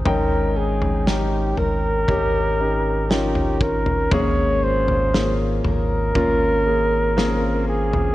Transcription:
<<
  \new Staff \with { instrumentName = "Flugelhorn" } { \time 4/4 \key ees \mixolydian \tempo 4 = 59 bes'8 aes'8 g'8 bes'4. g'8 bes'8 | des''8 c''8. r16 bes'2 aes'8 | }
  \new Staff \with { instrumentName = "Steel-string acoustic guitar" } { \time 4/4 \key ees \mixolydian aes,8 ees'8 <des' ees' bes'>8 bes'8 <des' ees' bes'>4 <des' ees' bes'>8 des'8 | aes,8 f'8 <des' f' bes'>8 bes'8 <des' f' bes'>4 <des' f' bes'>8 des'8 | }
  \new Staff \with { instrumentName = "Grand piano" } { \time 4/4 \key ees \mixolydian <des' ees' g''>4 <des' ees' bes'>4 <des' ees' g'>8 <des' ees' g'>8 <des' ees' f'>4 | <bes c' des' aes'>4 <bes des' aes'>4 <bes des' f'>8 <bes des' aes'>8 <bes c' des' aes'>4 | }
  \new Staff \with { instrumentName = "Grand piano" } { \clef bass \time 4/4 \key ees \mixolydian <aes, aes>4. r2 r8 | aes,4. r2 r8 | }
  \new Staff \with { instrumentName = "Sub bass" } { \clef bass \time 4/4 \key ees \mixolydian aes,,4. aes,,8 aes,,2 | aes,,4. aes,,8 aes,,2 | }
  \new DrumStaff \with { instrumentName = "Drums" } \drummode { \time 4/4 tomfh8. tomfh16 sn8 tomfh8 <bd tomfh>4 sn16 tomfh16 bd16 tomfh16 | <bd tomfh>8. tomfh16 sn8 tomfh8 <bd tomfh>4 sn8. tomfh16 | }
>>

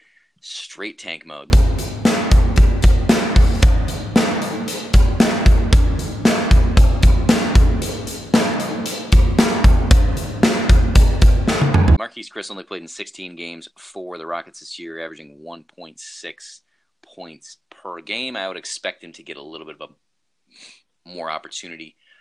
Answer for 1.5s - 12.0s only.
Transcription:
\new DrumStaff \with { instrumentName = "Drums" } \drummode { \time 4/4 \tempo 4 = 115 <hh bd>8 hh8 <hh sn>8 <hh bd>8 <hh bd>8 <hh bd>8 <hh sn>8 <hho bd>8 | <hh bd>8 hh8 <hh sn>8 hh8 hh8 <hh bd>8 <hh sn>8 <hh bd>8 | <hh bd>8 hh8 <hh sn>8 <hh bd>8 <hh bd>8 <hh bd>8 <hh sn>8 <hh bd>8 | hh8 hh8 <hh sn>8 hh8 hh8 <hh bd>8 <hh sn>8 <hh bd>8 |
<hh bd>8 hh8 <hh sn>8 <hh bd>8 <hh bd>8 <hh bd>8 sn16 tommh16 toml16 tomfh16 | }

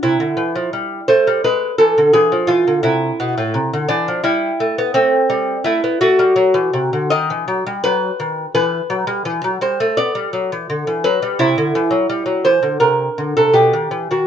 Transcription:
<<
  \new Staff \with { instrumentName = "Lute" } { \time 4/4 \key a \minor \tempo 4 = 84 e'4. c''8 b'8 a'8 gis'8 f'8 | e'4. d'8 e'4 c'4 | \key b \phrygian e'8 fis'4. dis''4 b'4 | b'4. c''8 d''4. b'8 |
e'4. c''8 ais'8. a'16 g'8. fis'16 | }
  \new Staff \with { instrumentName = "Lute" } { \clef bass \time 4/4 \key a \minor c16 d16 e16 f16 g8 a16 g16 gis8 e16 d16 e16 f16 e16 d16 | c8 b,16 a,16 c16 d16 e16 f16 g8 a16 b16 a8 g8 | \key b \phrygian a16 b16 a16 g16 fis16 e16 c16 d16 dis16 e16 fis16 g16 fis8 dis8 | e8 fis16 g16 e16 fis16 g16 a16 b16 g16 fis16 e16 d16 e16 fis16 g16 |
c16 d16 e16 fis16 g16 fis16 e16 d16 bis,8 d16 bis,16 b,16 dis16 e16 dis16 | }
>>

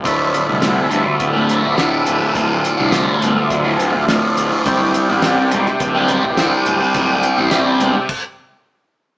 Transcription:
<<
  \new Staff \with { instrumentName = "Tonewheel organ" } { \time 4/4 \key d \minor \tempo 4 = 105 e'1 | f'1 | g'1~ | g'2 r2 | }
  \new Staff \with { instrumentName = "Tonewheel organ" } { \time 4/4 \key d \minor <f a d'>1~ | <f a d'>1 | <g c' d'>1~ | <g c' d'>2 r2 | }
  \new Staff \with { instrumentName = "Distorted electric guitar" } { \clef bass \time 4/4 \key d \minor <d, a, d>8. <a, d>16 <d, a, d>8 <d, a, d>8. <a, d>16 <d, a, d>8 <d, a, d>8. <a, d>16 | <d, a, d>8. <a, d>16 <d, a, d>8 <d, a, d>8. <a, d>16 <d, a, d>8 <d, a, d>8. <a, d>16 | <c g c'>8. <g c'>16 <c g c'>8 <c g c'>8. <g c'>16 <c g c'>8 <c g c'>8. <g c'>16 | <c g c'>8. <g c'>16 <c g c'>8 <c g c'>8 r2 | }
  \new Staff \with { instrumentName = "Fingered electric bass" } { \clef bass \time 4/4 \key d \minor d,,8 r16 c,8 r16 g,,16 r16 d,,8. d,,8 r16 d,,16 r16 | d,,8 r16 c,8 r16 g,,16 r16 d,,8. d,,8 r16 d,,16 r16 | d,,8 r16 a,,8 r16 e,,16 r16 d,,8. d,,8 r16 d,,16 r16 | d,,8 r16 a,,8 r16 e,,16 r2 r16 | }
  \new DrumStaff \with { instrumentName = "Drums" } \drummode { \time 4/4 <hh bd>8 hh8 <hh sn>8 hh8 <hh bd>8 hh8 <hh bd sn>8 hh8 | <hh bd>8 hh8 <hh sn>8 hh8 <hh bd>8 hh8 <hh sn>8 hh8 | <hh bd>8 hh8 <hh sn>8 hh16 sn16 <hh bd>8 hh8 <hh bd sn>8 hh8 | <hh bd>8 hh8 <hh sn>8 hh8 <cymc bd>4 r4 | }
>>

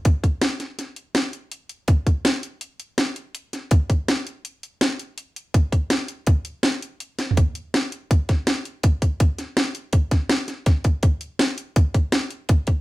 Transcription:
\new DrumStaff \with { instrumentName = "Drums" } \drummode { \time 5/4 \tempo 4 = 164 <hh bd>8 <hh bd>8 <hh sn>8 <hh sn>8 <hh sn>8 hh8 <hh sn>8 hh8 hh8 hh8 | <hh bd>8 <hh bd>8 <hh sn>8 hh8 hh8 hh8 <hh sn>8 hh8 hh8 <hh sn>8 | <hh bd>8 <hh bd>8 <hh sn>8 hh8 hh8 hh8 <hh sn>8 hh8 hh8 hh8 | <hh bd>8 <hh bd>8 <hh sn>8 hh8 <hh bd>8 hh8 <hh sn>8 hh8 \tuplet 3/2 { hh16 r16 r16 <hh sn>16 r16 tomfh16 } |
<hh bd>8 hh8 <hh sn>8 hh8 <hh bd>8 <hh bd sn>8 <hh sn>8 hh8 <hh bd>8 <hh bd>8 | <hh bd>8 <hh sn>8 <hh sn>8 hh8 <hh bd>8 <hh bd sn>8 <hh sn>8 <hh sn>8 <hh bd sn>8 <hh bd>8 | <hh bd>8 hh8 <hh sn>8 hh8 <hh bd>8 <hh bd>8 <hh sn>8 hh8 <hh bd>8 <hh bd>8 | }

